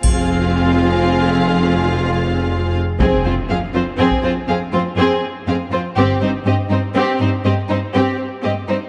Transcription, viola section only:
X:1
M:12/8
L:1/8
Q:3/8=81
K:Fm
V:1 name="Viola section"
[CF]8- [CF]3 z | C C C C C C C C C z C C | C C C C C C C C C z C C |]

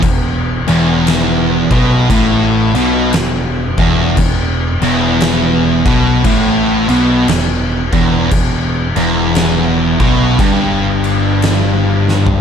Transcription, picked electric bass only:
X:1
M:4/4
L:1/8
Q:"Swing" 1/4=58
K:Em
V:1 name="Picked electric bass" clef=bass
E,,, E,,,2 B,,, A,,, B,,, E,,, E,,, | E,,, E,,,2 B,,, A,,, B,,, E,,, E,,, | E,,, E,,,2 B,,, G,,,4 |]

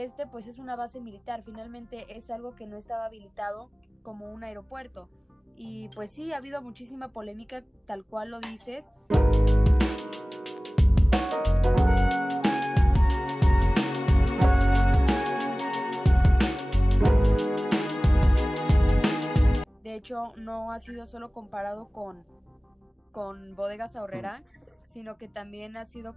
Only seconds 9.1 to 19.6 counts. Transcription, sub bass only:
X:1
M:4/4
L:1/16
Q:"Swing 16ths" 1/4=91
K:G#m
V:1 name="Sub bass" clef=bass
G,,,4 z6 F,,,2 z2 ^E,,,2 | F,,,2 z4 ^E,,,2 z2 E,,,2 z2 F,,, z | F,,,4 z6 ^E,,,2 z2 F,,,2 | G,,,2 z4 F,,,2 z2 F,,,2 z2 G,,, z |]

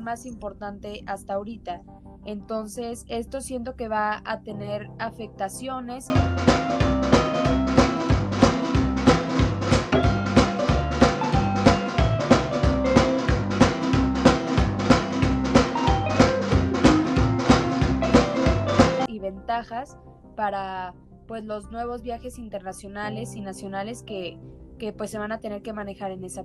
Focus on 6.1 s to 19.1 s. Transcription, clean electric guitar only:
X:1
M:4/4
L:1/8
Q:"Swing" 1/4=185
K:Cmix
V:1 name="Clean electric guitar"
f2 f d3 _e e | e4 z4 | z6 z f- | f3 d f3 a |
g2 f2 e d e d- | d c2 z4 z | z8 | z3 b g _e c B |
G F _E F4 z | z e d c e d c g |]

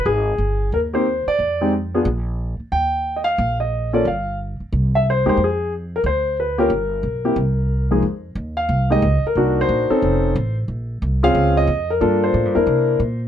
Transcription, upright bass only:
X:1
M:4/4
L:1/8
Q:"Swing" 1/4=181
K:Fm
V:1 name="Upright bass" clef=bass
A,,,2 G,,,2 E,,3 z | F,,4 B,,,3 z | E,,4 B,,,4 | G,,,3 z C,,3 =E,, |
F,,4 =D,,4 | G,,,2 =B,,,2 C,,4 | F,,2 E,,2 C,,2 D,, z | C,,2 B,,, z F,,,2 =A,,,2 |
B,,,2 C,,2 D,,2 F,,2 | G,,2 (3=A,, G,, F,, C,2 B,,2 |]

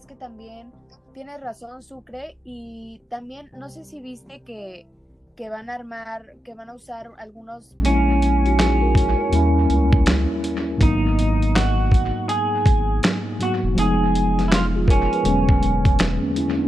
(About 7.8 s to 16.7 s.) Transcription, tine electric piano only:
X:1
M:4/4
L:1/16
Q:"Swing 16ths" 1/4=81
K:G#m
V:1 name="Tine electric piano"
z3 [DF] [EG] [FA]2 [Ac]2 z6 z | z16 | z4 z [=F_A] ^A [_A_c]2 z4 [^A,^C] [CE] [B,=D] |]
V:2 name="Tine electric piano"
[G,A,CE]8 [D,,=G,A,CE]8 | [G,,F,A,B,D]12- [G,,F,A,B,D]2 [G,,F,A,B,F]2 | [=F,_A,_C_E]8 [=E,,=D,^F,G,B,^C]8 |]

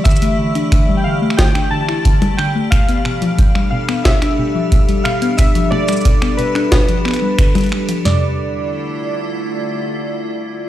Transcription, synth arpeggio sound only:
X:1
M:4/4
L:1/16
Q:1/4=90
K:Ddor
V:1 name="Synth arpeggio sound" clef=bass
D, A, D, D D, G, D, A, D, D D, E D, G, D, A, | B,, B, B,, F, B,, G, B,, B, B,, D B,, F, B,, G, B,, B, | B,, F, B,, G, B,, B, B,, D B,, F, B, G, D, G, G, F, | C,2 z12 z2 |]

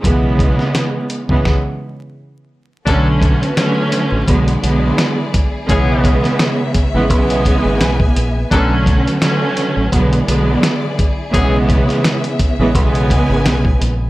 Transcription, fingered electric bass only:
X:1
M:4/4
L:1/16
Q:"Swing 16ths" 1/4=85
K:Bdor
V:1 name="Fingered electric bass" clef=bass
B,,,4 z3 A,,, z8 | B,,,4 z3 A,,, B,,,2 B,,,2 z4 | B,,,4 z3 A,,, B,,,3 G,,, B,,,2 ^A,,,2 | B,,,4 z3 A,,, B,,,2 B,,,2 z4 |
B,,,4 z3 A,,, B,,,3 G,,, B,,,2 ^A,,,2 |]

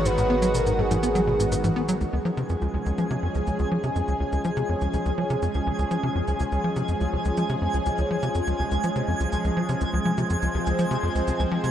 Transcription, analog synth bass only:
X:1
M:4/4
L:1/16
Q:1/4=123
K:G#m
V:1 name="Analog synth bass" clef=bass
G,, G,, B, F, B,, G,, G,, G,, B, F, B,, G,, G,, G,, B, F, | [K:Db] D,, D,, F, C, F,, D,, D,, D,, F, C, F,, D,, D,, D,, F, C, | F,, D,, D,, D,, F, C, F,, D,, D,, D,, F, C, F,, D,, D,, D,, | F, C, F,, D,, D,, D,, F, C, F,, D,, D,, D,, F, C, F,, D,, |
D,, D,, F, C, F,, D,, D,, D,, F, C, F,, D,, D,, D,, F, C, | D,, D,, F, C, F,, D,, D,, D,, F, C, F,, D,, D,, D,, F, C, |]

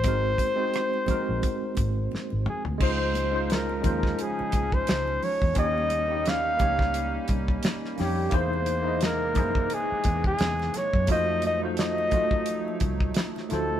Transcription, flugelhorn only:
X:1
M:4/4
L:1/16
Q:"Swing 16ths" 1/4=87
K:Db
V:1 name="Flugelhorn"
c12- c2 A2 | c4 B4 A3 c3 d2 | e4 f6 z4 =G2 | c4 B4 ^G3 G3 d2 |
e2 e2 e6 z4 =A2 |]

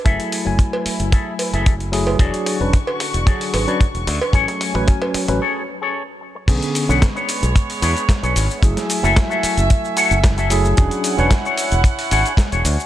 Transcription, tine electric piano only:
X:1
M:4/4
L:1/16
Q:1/4=112
K:Bdor
V:1 name="Tine electric piano"
[F,A,Eg]3 [F,A,Eg]8- [F,A,Eg]3 [F,A,EG]2 | [F,DG]3 [F,CDB] z4 [F,DG]3 [F,CDB] z4 | [F,Cg]3 [F,CB] [F,Cg]3 [F,CB] z8 | [D,B,CG]3 [D,B,CB] z12 |
[F,A,EG]3 [F,A,Eg]8- [F,A,Eg]3 [F,A,EG]2 | [F,CDG]3 [F,CDB] z12 |]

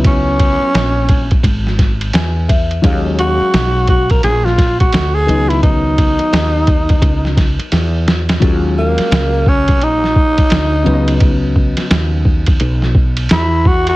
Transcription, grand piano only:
X:1
M:4/4
L:1/8
Q:"Swing 16ths" 1/4=86
K:Dbdor
V:1 name="Grand piano"
z6 a f | z8 | z8 | z8 |
z8 |]
V:2 name="Grand piano"
[G,CEF]6- [G,CEF] z | [G,A,D=f]6- [G,A,Df] [E,G,CE]- | [E,G,CE]6- [E,G,CE] z | [G,A,D=F]6- [G,A,DF] [D,G,CDe]- |
[D,G,CDe]6- [D,G,CDe] z |]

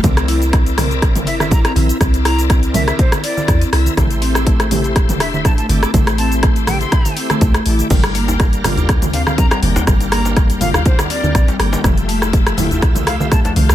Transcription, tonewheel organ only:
X:1
M:4/4
L:1/8
Q:"Swing 16ths" 1/4=122
K:Gdor
V:1 name="Tonewheel organ"
[CEBd]6- [CEBd] [CEBe] | [CEBd]6- [CEBd] [CEBe] | [A,EGc]6- [A,EGc] [A,EGd] | [A,EGc]6- [A,EGc] [A,EGd] |
[DGBf]6- [DGBf] [DGBg] | [DGBf]6- [DGBf] [DGBg] | [A,FGe]6- [A,FGe] [A,FGf] |]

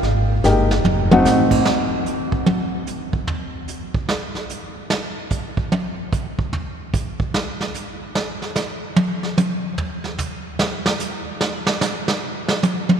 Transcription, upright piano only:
X:1
M:4/4
L:1/8
Q:"Swing" 1/4=148
K:Cphr
V:1 name="Upright piano"
z2 [A,B,EG] z2 [=A,CE_G]3 | [K:Bbm] z8 | z8 | z8 |
z8 | z8 | z8 | z8 |]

